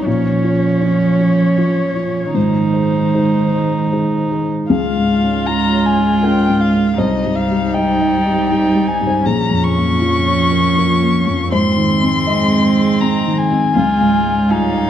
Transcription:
0.05 0.43 A#2 medium
0.05 2.34 F3 medium
0.05 2.35 F3 medium
0.05 2.34 C#4 medium
0.05 2.35 F4 medium
0.05 2.36 C#5 medium
0.05 2.35 C#5 medium
0.44 0.78 F4 soft
0.44 0.78 C#5 soft
0.81 1.15 C#4 soft
0.81 1.16 F4 soft
0.81 1.16 C#5 soft
1.19 1.53 F4 soft
1.19 1.54 C#5 soft
1.57 1.92 C#4 soft
1.57 1.92 F4 soft
1.57 1.92 C#5 soft
1.95 2.31 F4 soft
1.95 2.31 C#5 soft
2.34 2.72 G#2 soft
2.34 4.45 D#3 soft
2.34 4.69 G#3 medium
2.34 4.45 D#4 soft
2.34 4.69 D#4 medium
2.34 4.49 C5 soft
2.34 4.69 C5 medium
2.73 3.09 G#4 soft
2.73 3.09 C5 soft
3.14 3.49 D#4 soft
3.14 3.49 G#4 soft
3.14 3.49 C5 soft
3.53 3.88 G#4 soft
3.53 3.88 C5 soft
3.91 4.27 D#4 soft
3.91 4.27 G#4 soft
3.91 4.27 C5 soft
4.31 4.66 G#4 soft
4.31 4.66 C5 soft
4.70 6.94 C#2 medium
4.70 6.94 G#3 medium
4.70 6.95 G#3 medium
4.70 6.95 F4 medium
4.70 6.18 G#4 medium
4.70 6.94 C#5 medium
4.70 5.48 F5 medium
4.96 5.36 G#2 soft
5.22 5.62 C#4 soft
5.47 5.87 F4 soft
5.47 5.87 A#5 medium
5.73 6.13 C#5 medium
5.86 6.26 G#5 medium
5.98 6.38 F4 soft
6.23 6.64 C#4 medium
6.23 6.94 A#4 medium
6.23 6.62 G5 medium
6.49 6.88 G#2 soft
6.61 7.00 F5 medium
6.74 6.99 C#4 soft
6.98 9.21 C2 medium
6.98 9.25 G3 medium
6.98 9.22 G3 medium
6.98 9.21 D#4 medium
6.98 9.26 D#4 medium
6.98 7.70 C5 medium
6.98 9.25 C5 medium
6.98 7.37 D#5 medium
7.25 7.65 G2 soft
7.35 7.76 F5 medium
7.50 7.90 G3 soft
7.74 8.15 D#4 soft
7.74 7.99 D#5 medium
7.74 8.49 G5 medium
8.01 8.40 D#5 soft
8.25 8.65 G4 soft
8.49 8.90 D#4 medium
8.49 8.89 G5 medium
8.75 9.15 G3 soft
8.87 9.27 G#5 medium
9.00 9.25 G2 soft
9.07 9.24 C5 medium
9.24 11.48 A#1 medium
9.24 11.48 F3 medium
9.24 11.51 A#3 medium
9.24 11.48 C#4 medium
9.24 11.52 F4 medium
9.24 10.72 G#4 medium
9.24 11.51 C#5 medium
9.24 9.65 A#5 medium
9.51 9.91 F2 soft
9.64 11.52 C#6 medium
9.77 10.17 A#3 soft
10.01 10.41 F4 soft
10.26 10.66 C#5 soft
10.51 10.76 A#4 soft
10.77 11.17 F4 soft
10.77 11.48 A#4 medium
11.02 11.42 A#3 soft
11.27 11.52 F2 soft
11.52 13.71 G#2 medium
11.52 13.71 G#3 medium
11.52 13.72 C4 medium
11.52 13.76 C4 medium
11.52 12.23 C5 medium
11.52 13.76 D#5 medium
11.52 14.90 G#5 medium
11.52 13.02 C6 medium
11.77 12.17 D#3 soft
12.03 12.42 C4 soft
12.27 12.67 G#4 soft
12.27 13.71 D#5 medium
12.53 12.92 C5 soft
12.77 13.16 G#4 soft
13.01 13.41 C4 medium
13.01 13.39 A#5 medium
13.27 13.66 D#3 soft
13.38 14.51 G#5 medium
13.51 13.76 C4 soft
13.75 14.90 C#2 medium
13.75 14.53 G#3 medium
13.75 14.90 C#4 medium
13.75 14.52 F4 medium
13.75 14.90 C#5 medium
13.75 14.46 F5 medium
14.01 14.40 G#2 soft
14.26 14.65 G#3 soft
14.49 14.89 G3 medium
14.49 14.90 D#4 medium
14.49 14.90 F4 soft
14.49 14.90 F5 medium
14.49 14.90 G#5 medium
14.75 14.90 C#5 soft

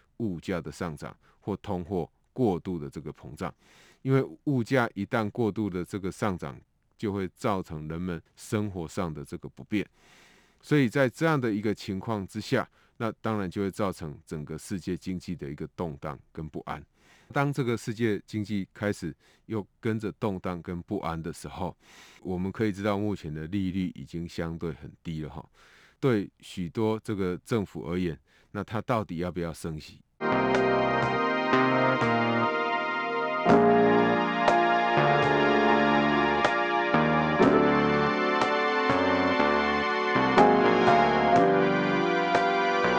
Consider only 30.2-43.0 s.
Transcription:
30.20 33.43 D#3 medium
30.20 33.44 G3 medium
30.20 33.45 A#3 medium
30.20 33.51 B3 medium
30.20 33.46 C4 medium
30.20 33.51 F4 medium
30.20 33.47 G4 medium
30.20 33.45 A#4 medium
30.20 33.45 D#5 medium
30.20 31.48 G5 medium
30.20 33.45 C6 medium
30.32 31.16 C2 loud
30.55 cajon slap loud
31.02 cajon bass medium
31.52 31.95 C3 loud
31.52 33.47 F5 medium
31.52 cajon slap soft
32.01 32.44 A#2 medium
32.01 cajon bass medium
33.45 34.14 A#1 loud
33.45 37.37 F3 medium
33.45 37.38 G#3 medium
33.45 37.39 F4 medium
33.45 40.34 D5 medium
33.45 37.39 G#5 medium
33.45 37.39 A#5 medium
33.45 cajon bass loud
33.49 37.39 A#3 medium
33.49 37.40 D4 medium
33.49 37.41 G#4 medium
33.99 cajon slap soft
34.48 cajon slap loud
34.96 36.40 D2 loud
34.96 cajon slap soft
35.23 cajon bass medium
35.45 cajon slap soft
35.95 cajon slap soft
36.45 cajon slap loud
36.93 37.36 D#2 medium
36.93 cajon slap soft
37.39 38.08 D2 loud
37.39 40.32 F#3 medium
37.39 40.33 A3 medium
37.39 40.34 C4 medium
37.39 41.32 F#4 medium
37.39 40.35 A5 medium
37.39 41.32 C6 medium
37.39 cajon bass loud
37.45 40.35 D4 medium
37.45 37.52 G4 medium
37.53 40.39 A4 medium
37.93 cajon slap soft
38.41 cajon slap loud
38.89 39.32 F#2 medium
38.89 cajon bass loud
39.39 39.82 D2 loud
39.39 cajon slap soft
39.89 cajon slap soft
40.15 40.35 C2 medium
40.36 40.61 G#1 loud
40.36 41.35 F#3 medium
40.36 41.36 A#3 medium
40.36 41.36 C4 medium
40.36 41.37 D#4 medium
40.36 41.37 G#4 medium
40.36 41.35 A#4 medium
40.36 41.35 G#5 medium
40.36 40.84 G#5 medium
40.36 cajon slap loud
40.64 40.84 A#1 loud
40.87 41.29 D2 loud
40.87 41.33 F5 medium
40.87 cajon bass medium
41.32 42.01 G1 loud
41.32 42.98 F3 medium
41.32 42.98 G3 medium
41.32 42.98 F4 medium
41.32 42.98 B4 medium
41.32 42.98 G5 medium
41.32 42.98 D6 medium
41.32 cajon bass loud
41.36 42.98 B3 medium
41.36 42.98 D4 medium
41.36 42.98 G4 medium
41.86 cajon slap soft
42.35 cajon slap loud
42.83 42.98 B1 loud
42.83 cajon slap soft

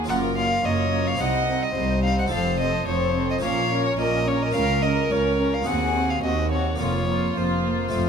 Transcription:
0.04 1.15 C#4 soft
0.04 1.15 F4 soft
0.04 1.16 A#4 soft
0.09 0.58 F#1 medium
0.09 0.55 F#2 soft
0.09 0.58 F#2 medium
0.09 0.36 A#3 soft
0.09 0.36 F4 medium
0.09 0.64 A#4 medium
0.09 0.17 F#5 medium
0.37 0.64 A#3 soft
0.37 0.63 F4 soft
0.37 0.67 F5 medium
0.64 1.14 F#1 soft
0.64 1.11 F#2 soft
0.64 1.14 F#2 medium
0.64 0.91 A#3 soft
0.64 0.91 F4 soft
0.64 1.20 C#5 medium
0.64 1.09 D#5 medium
0.92 1.20 A#3 medium
0.92 1.20 F4 soft
1.07 1.22 F5 medium
1.15 2.25 C4 soft
1.15 2.27 D#4 soft
1.15 2.28 C5 soft
1.20 1.66 C2 soft
1.20 1.70 C2 medium
1.20 1.47 C4 soft
1.20 1.47 D#4 medium
1.20 1.76 D#5 medium
1.20 1.64 F#5 medium
1.48 1.75 C4 soft
1.48 1.74 D#4 soft
1.63 2.03 D#5 medium
1.75 2.22 C2 soft
1.75 2.25 C2 medium
1.75 2.03 C4 soft
1.75 2.02 D#4 medium
1.75 3.40 C5 medium
2.03 2.30 C4 medium
2.03 2.31 D#4 soft
2.03 2.18 F5 medium
2.19 2.24 F#5 medium
2.26 3.37 C4 soft
2.26 3.38 F4 soft
2.26 3.39 A4 soft
2.31 2.81 F1 medium
2.31 2.77 F2 soft
2.31 2.81 F2 medium
2.31 2.58 C4 medium
2.31 2.58 A4 medium
2.31 2.59 F5 medium
2.59 2.86 C4 soft
2.59 2.85 A4 soft
2.59 2.87 D#5 medium
2.87 3.37 F1 medium
2.87 3.34 F2 soft
2.87 3.37 F2 medium
2.87 3.15 C4 soft
2.87 3.14 A4 soft
2.87 3.29 C#5 medium
3.15 3.43 C4 medium
3.15 3.43 A4 soft
3.31 3.36 D#5 medium
3.38 4.49 C#4 soft
3.38 4.50 F4 soft
3.38 4.51 A#4 soft
3.43 3.93 A#1 medium
3.43 3.90 A#2 soft
3.43 3.93 A#2 medium
3.43 3.70 C#4 soft
3.43 3.69 A#4 soft
3.43 4.00 C#5 medium
3.43 3.85 F5 medium
3.70 3.97 C#4 soft
3.70 3.97 A#4 soft
3.86 3.98 C#5 medium
3.99 4.49 A#1 medium
3.99 4.46 A#2 soft
3.99 4.49 A#2 medium
3.99 4.26 C#4 medium
3.99 4.25 A#4 soft
3.99 5.67 A#4 medium
3.99 4.29 D#5 medium
4.27 4.54 C#4 soft
4.27 4.54 A#4 medium
4.27 4.44 C#5 medium
4.42 4.54 D#5 medium
4.51 5.04 C#2 medium
4.51 5.05 C#2 medium
4.51 5.62 C#4 soft
4.51 5.62 F4 soft
4.51 5.63 A#4 soft
4.51 4.84 F5 medium
4.55 5.02 C#2 soft
4.55 4.82 C#4 medium
4.55 4.82 A#4 medium
4.83 5.10 C#4 soft
4.83 5.10 A#4 soft
4.83 5.12 D#5 medium
5.11 5.60 C#2 medium
5.11 5.60 C#2 soft
5.11 5.58 C#2 soft
5.11 5.37 C#4 soft
5.11 5.38 A#4 soft
5.11 5.55 C#5 medium
5.39 5.66 C#4 soft
5.39 5.67 A#4 soft
5.54 5.68 F5 medium
5.63 6.74 C4 soft
5.63 6.75 D#4 soft
5.63 6.76 F#4 soft
5.67 6.17 D#2 soft
5.67 6.17 D#2 medium
5.67 6.14 D#2 soft
5.67 5.94 C4 soft
5.67 5.94 F#4 soft
5.67 6.22 G#4 medium
5.67 6.12 F#5 medium
5.95 6.22 C4 soft
5.95 6.22 F#4 soft
6.10 6.23 F5 medium
6.23 6.73 D#2 medium
6.23 6.71 D#2 soft
6.23 6.50 C4 medium
6.23 6.50 F#4 soft
6.23 6.80 F#4 soft
6.23 6.51 D#5 medium
6.51 6.79 C4 soft
6.51 6.79 F#4 soft
6.51 6.79 C#5 medium
6.76 7.88 A#3 soft
6.76 7.07 A#3 soft
6.76 7.88 C4 soft
6.76 7.89 F4 soft
6.80 7.30 F1 medium
6.80 7.27 F2 soft
6.80 7.30 F2 soft
6.80 7.07 F4 medium
6.80 8.08 F4 medium
6.80 7.38 C#5 medium
7.08 7.36 A#3 soft
7.08 7.35 F4 soft
7.36 7.86 F1 soft
7.36 7.83 F2 soft
7.36 7.87 F2 soft
7.36 7.64 A#3 soft
7.36 7.64 F4 soft
7.36 8.08 C5 medium
7.65 7.93 A#3 soft
7.65 7.91 F4 soft
7.89 8.08 A3 soft
7.89 8.08 C4 soft
7.89 8.08 F4 soft
7.93 8.08 F1 soft
7.93 8.08 F2 soft
7.93 8.08 A3 soft
7.93 8.08 F4 soft

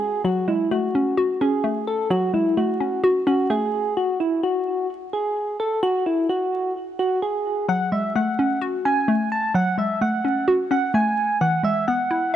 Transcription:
0.00 0.24 G#3 medium
0.00 0.25 C#4 medium
0.00 0.24 E4 loud
0.00 0.22 G#4 medium
0.24 1.41 F#3 medium
0.24 0.46 F#4 loud
0.48 1.64 G#3 medium
0.48 0.69 E4 medium
0.71 1.63 A3 medium
0.71 1.15 F#4 medium
0.95 1.40 C#4 medium
1.17 2.34 F#4 loud
1.41 2.57 C#4 medium
1.41 1.85 G#4 medium
1.64 2.56 A3 medium
1.87 2.08 A4 medium
2.10 3.27 F#3 loud
2.10 2.32 F#4 loud
2.33 3.50 G#3 medium
2.33 2.55 E4 medium
2.57 3.49 A3 medium
2.57 3.01 F#4 medium
2.80 3.26 C#4 medium
3.04 3.97 F#4 loud
3.27 3.97 C#4 medium
3.27 3.48 F#4 medium
3.50 3.97 A3 medium
3.50 3.94 G#4 medium
3.97 4.18 F#4 medium
4.20 4.41 E4 medium
4.43 4.87 F#4 medium
5.13 5.57 G#4 medium
5.60 5.81 A4 medium
5.83 6.04 F#4 loud
6.06 6.27 E4 medium
6.29 6.73 F#4 medium
6.99 7.20 F#4 medium
7.22 7.66 G#4 medium
7.69 8.85 F#3 medium
7.69 7.90 F#5 loud
7.92 9.08 G#3 medium
7.92 8.13 E5 medium
8.15 9.07 A3 medium
8.15 8.59 F#5 medium
8.39 8.84 C#4 medium
8.61 9.78 F#4 loud
8.85 10.02 C#4 medium
8.85 9.29 G#5 medium
9.08 10.00 A3 medium
9.32 9.53 A5 medium
9.54 10.71 F#3 loud
9.54 9.76 F#5 loud
9.78 10.94 G#3 medium
9.78 9.99 E5 medium
10.01 10.93 A3 medium
10.01 10.45 F#5 medium
10.24 10.70 C#4 medium
10.48 11.41 F#4 loud
10.71 11.41 C#4 medium
10.71 10.92 F#5 medium
10.94 11.41 A3 medium
10.94 11.38 G#5 medium
11.41 12.36 E3 loud
11.41 11.62 F#5 medium
11.63 12.36 G#3 medium
11.63 11.85 E5 medium
11.88 12.36 B3 medium
11.88 12.31 F#5 medium
12.11 12.36 E4 medium

